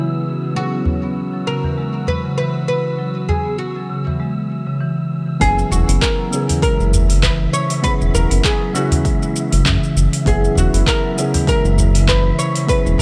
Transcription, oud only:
Already playing: E4
0.56 F#4
1.47 A#4
2.08 B4
2.38 B4
2.68 B4
3.29 G#4
3.58 F#4
5.41 G#4
5.72 F#4
6.02 A#4
6.63 A#4
7.23 B4
7.53 C#5
7.84 B4
8.15 A#4
8.45 G#4
8.75 F#4
10.27 G#4
10.58 F#4
10.88 A#4
11.49 A#4
12.09 B4
12.39 C#5
12.69 B4

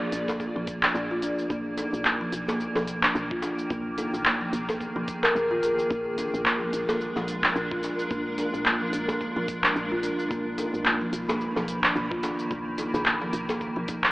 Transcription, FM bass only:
0.12 A#1
0.56 A#1
0.95 A#1
1.50 B1
1.93 B1
2.32 B1
2.75 B1
3.15 B1
3.70 B1
4.13 B1
4.53 B1
4.96 B1
5.35 F#1
5.91 A#1
6.34 A#1
6.73 A#1
7.16 A#1
7.55 A#1
8.11 A#1
8.54 A#1
8.93 A#1
9.36 A#1
9.76 A#1
10.31 B1
10.74 B1
11.13 B1
11.56 B1
11.95 B1
12.51 B1
12.94 B1
13.33 B1
13.77 B1

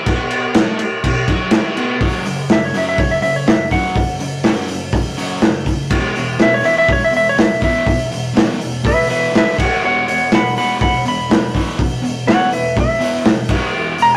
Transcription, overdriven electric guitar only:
0.06 B2 B3
0.55 A2 A3
0.80 muted overdriven electric guitar stroke
1.05 B2
1.29 F#3 F#4
1.53 E3 E4
1.77 B2 B3
2.02 F#2 C#3 F#3
2.26 F#2 C#3
2.50 F#2 C#3
2.74 F#2 C#3 F#3
2.97 F#2 C#3
3.22 F#2 C#3
3.47 F#2 C#3
3.71 F#2 C#3 F#3
3.95 F#2 C#3
4.20 F#2 C#3
4.44 F#2 C#3 F#3
4.69 F#2 C#3
4.94 F#2 C#3
5.17 F#2 C#3 F#3
5.43 F#2 C#3
5.66 F#2 C#3
5.90 E2 B2 E3
6.15 E2 B2
6.38 E2 B2
6.62 E2 B2 E3
6.88 E2 B2
7.12 E2 B2
7.36 E2 B2
7.61 E2 B2 E3
7.86 E2 B2
8.12 E2 B2
8.34 E2 B2 E3
8.60 E2 B2
8.84 E2 B2
9.08 E2 B2 E3
9.33 D3 A3 D4
9.57 A2 E3 A3
9.82 E2 B2 E3
10.07 E2 B2
10.32 E2 B2
10.57 E2 B2 E3
10.81 E2 B2
11.05 E2 B2
11.30 E2 B2
11.54 E2 B2 E3
11.78 E2 B2
12.02 E2 B2
12.27 E2 B2 E3
12.51 E2 B2
12.76 E2 B2
12.99 E2 B2 E3
13.25 E2 B2
13.49 B2 F#3 B3
13.72 E2 B2 E3
13.97 E2 B2

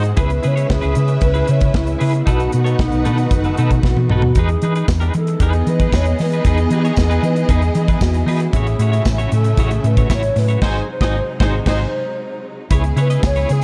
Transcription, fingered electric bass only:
Already playing: G#2
0.18 C#2
0.45 C#3
0.70 C#2
0.84 C#2
0.97 C#3
1.21 C#2
1.49 C#3
1.74 C#2
2.01 C#3
2.27 B1
2.54 B2
2.80 B1
2.93 B1
3.05 B2
3.31 F#1
3.58 B2
3.83 B1
3.96 B2
4.09 B1
4.22 B2
4.35 E2
4.62 E3
4.88 E2
5.14 E3
5.40 E2
5.66 E3
5.92 E2
6.20 E3
6.45 E2
6.71 E3
6.97 E2
7.23 E3
7.49 E2
7.75 E3
8.01 E2
8.26 E3
8.53 A1
8.79 A2
9.06 A1
9.32 A2
9.58 A1
9.84 A2
10.10 A1
10.36 A2
10.62 G#1
11.01 G#1
11.40 G#1
11.66 G#1
12.71 C#2
12.96 C#3
13.23 C#2
13.50 C#3

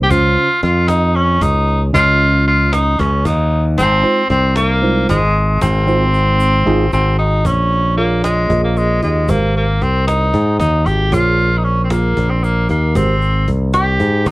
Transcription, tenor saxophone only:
0.03 G4
0.10 F4
0.63 F4
0.88 D#4
1.16 C#4
1.42 D#4
1.94 F4
2.47 F4
2.73 D#4
2.99 C#4
3.25 D#4
3.78 C4
4.30 C4
4.57 A#3
5.09 G#3
5.62 C4
6.93 C4
7.19 D#4
7.46 C#4
7.97 A#3
8.24 G#3
8.64 A#3
8.77 G#3
9.03 G#3
9.30 A#3
9.56 A#3
9.82 C4
10.07 D#4
10.59 D#4
10.86 G4
11.13 F4
11.58 D#4
11.64 C#4
11.84 C4
11.91 A#3
12.29 C4
12.43 A#3
12.70 A#3
12.95 C4
13.74 G4
14.27 D#4

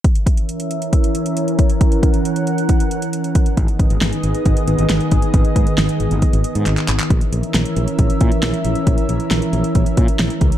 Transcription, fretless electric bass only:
3.57 G#1
3.79 G#1
3.90 G#1
4.01 G#1
4.24 G#1
4.46 G#1
4.68 G#1
4.79 G#1
4.90 G#1
5.12 G#1
5.34 G#1
5.56 G#2
5.78 G#1
6.00 G#1
6.11 G#1
6.33 G#1
6.55 G#2
6.66 G#1
6.88 G#1
7.10 A#1
7.32 A#1
7.55 A#1
7.77 A#1
7.99 A#1
8.21 A#2
8.43 A#1
8.65 A#1
8.87 A#1
9.09 A#1
9.31 A#1
9.53 A#1
9.75 A#1
9.97 A#2
10.19 A#1
10.41 C#2

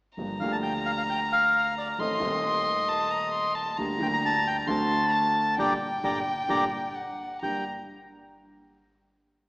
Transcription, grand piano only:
0.18 G1 G2 F3 A#3 D4 G4
0.40 D2 D3 F3 A#3 D4
0.44 G4
1.99 A1 A2 D#3 A3 C4 A4
2.19 D#1 D#2 D#3 A3 C4 A4
3.78 D2 D3 G3 A#3 G4
3.98 D2 D3 G3 A#3
4.03 G4
4.67 D2 D3 A3 C4 F#4
5.58 A#2 D3 G3
6.03 A#2 D3 G3
6.49 A#2 D3 G3
7.42 G2 A#3 D4 G4

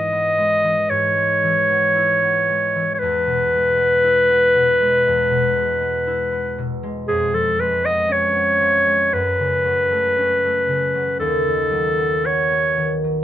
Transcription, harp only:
Already playing: G#2 E3 G#3 B3 E4
0.12 B3
0.37 G#3
0.64 E3
0.90 G#2
1.16 G#3
1.44 E3
1.69 B3
1.95 E4
2.23 B3
2.49 G#3
2.75 E3
3.02 E2
3.27 B2
3.53 G#3
3.77 B3
4.04 E4
4.29 B3
4.55 B2
4.80 G#3
5.07 E2
5.31 B2
5.55 G#3
5.80 B3
6.07 E4
6.32 B3
6.58 B2
6.83 G#3
7.08 F2
7.33 F3
7.59 G#3
7.84 B3
8.09 C#4
8.33 B3
8.60 F3
8.86 G#3
9.12 F#2
9.40 C#3
9.65 F#3
9.91 A3
10.18 C#4
10.44 A3
10.68 C#3
10.95 F#3
11.20 D#2
11.45 D#3
11.71 F#3
11.98 B3
12.24 F#4
12.50 B3
12.77 D#3
13.04 F#3

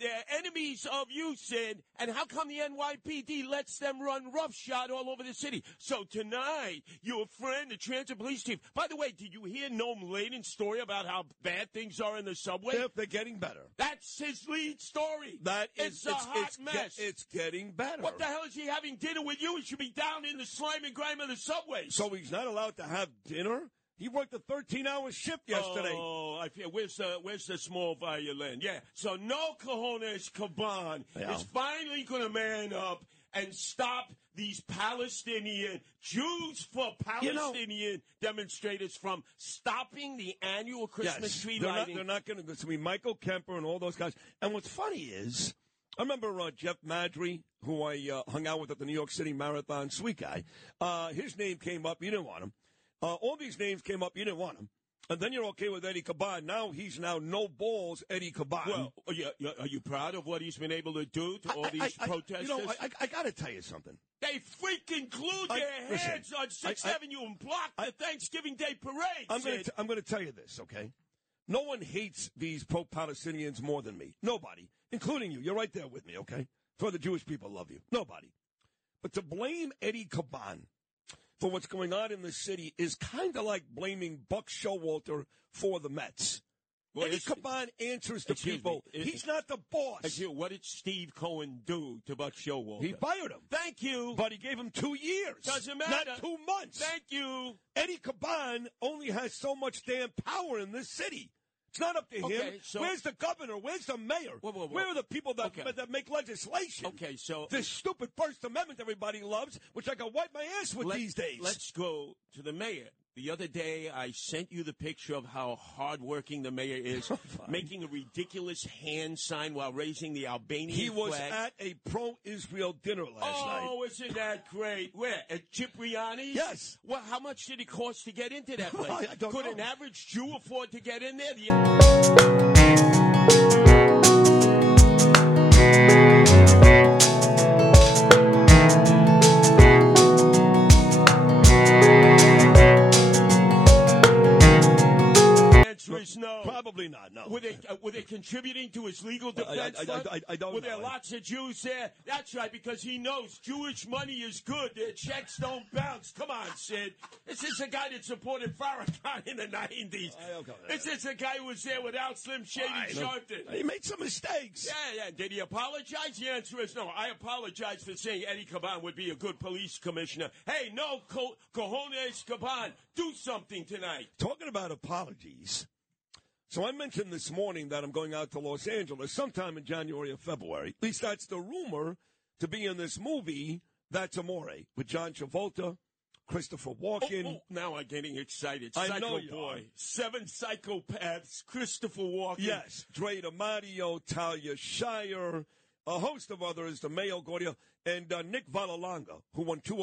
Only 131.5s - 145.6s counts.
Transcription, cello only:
132.55 D#3
133.66 B2
135.52 B2
136.27 F#2
136.63 B2
138.48 D#3
139.59 B2
141.44 B2
142.55 B2
144.41 D#3
145.52 B2

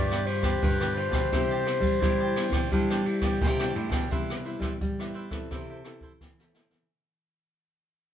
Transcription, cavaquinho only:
0.10 G4 B4 D5
0.26 muted cavaquinho stroke
0.43 G4 B4 D5
0.62 F4 G4 B4 D5
0.80 G4 B4 D5
0.97 F4 G4 B4 D5
1.12 G4 B4 D5
1.32 E4 G4 C5 D5
1.51 G4 C5 D5
1.67 muted cavaquinho stroke
2.02 E4 G4 C5 D5
2.20 G4 C5 D5
2.53 G4 C5 D5
2.73 E4 G4 C5 D5
2.91 G4 C5 D5
3.06 muted cavaquinho stroke
3.22 G4 C5 D5
3.42 E4 G4 C5 D5
3.59 G4 C5 D5
3.75 E4 G4 C5 D5
3.91 G4 C5 D5
4.11 E4 B4 C5 E5
4.44 E4 B4 C5 E5
4.62 E4 B4 C5 E5
5.00 B4 C5 E5
5.14 E4 B4 C5 E5
5.31 B4 C5 E5
5.52 E4 A4 C5 E5
5.70 A4 C5 E5
5.85 E4 A4 C5 E5
6.02 E4 A4 C5 E5
6.40 A4 C5 E5
6.55 E4 A4 C5 E5

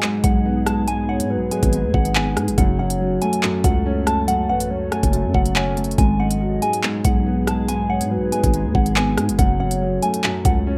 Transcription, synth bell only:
Already playing: G#5
0.24 F#5
0.67 A5
0.88 G#5
1.09 F#5
1.51 G#5
1.94 F#5
2.16 G#5
2.58 F#5
2.79 F#5
3.22 G#5
3.64 F#5
4.07 A5
4.28 F#5
4.49 F#5
4.92 G#5
5.35 F#5
5.56 G#5
5.98 G#5
6.20 F#5
6.62 G#5
7.05 F#5
7.47 A5
7.69 G#5
7.90 F#5
8.32 G#5
8.75 F#5
8.96 G#5
9.39 F#5
9.60 F#5
10.03 G#5
10.45 F#5

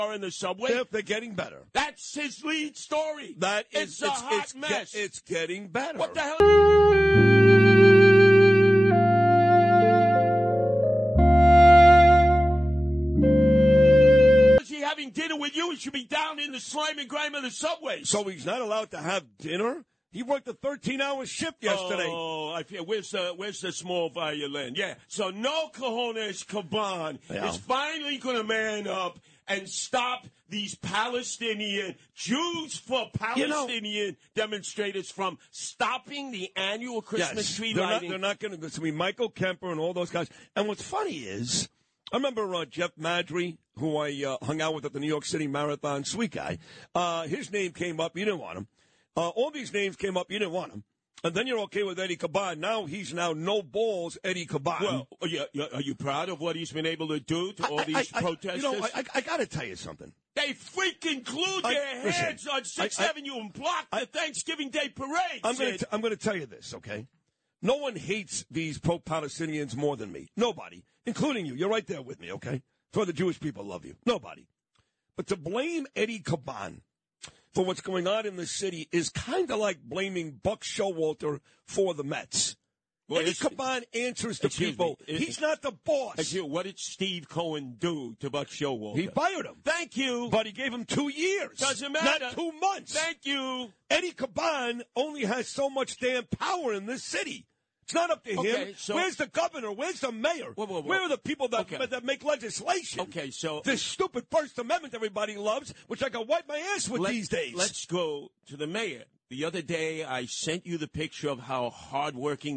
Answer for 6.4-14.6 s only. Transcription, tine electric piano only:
Already playing: D#2 D#3 F3 C#4 F4
7.14 A2 G3 A3 C#4
7.18 F4 G4
9.82 A4
10.16 C5
10.51 C#5
10.83 D#5
11.14 D2 D3 A3 C4
11.19 F4
13.15 D3 G3 A3 D4

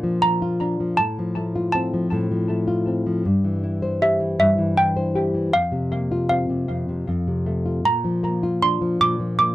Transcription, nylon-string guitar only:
Already playing: A#2 A#3 D4 F4
0.03 F3
0.23 A#3
0.42 F4
0.61 D4
0.80 F3
0.99 A2
1.19 F3
1.37 A3
1.55 F4
1.75 C4
1.94 F3
2.12 A2
2.31 F3
2.49 A3
2.68 F4
2.87 C4
3.06 F3
3.25 G2
3.44 E3
3.64 E4
3.82 C5
4.02 G4
4.20 E3
4.39 G2
4.58 E3
4.77 E4
4.96 C5
5.15 G4
5.34 E3
5.53 F2
5.72 C3
5.92 A#3
6.12 F4
6.31 C4
6.50 C3
6.69 F2
6.89 C3
7.08 F2
7.27 C3
7.46 A3
7.66 F4
7.85 A#2
8.04 F3
8.23 A#3
8.43 F4
8.62 D4
8.81 F3
9.01 A#2
9.20 F3
9.39 A#3

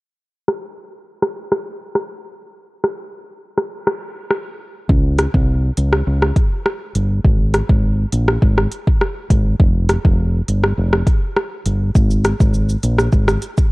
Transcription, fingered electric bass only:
4.89 C#2
5.34 C2
5.78 C#2
6.07 C#2
6.95 G1
7.25 G#1
7.70 G#1
8.13 A#1
8.42 G#1
9.30 G#1
9.60 F1
10.05 F1
10.48 G1
10.77 F1
11.66 G1
11.95 G#1
12.40 G#1
12.83 A#1
13.13 G#1

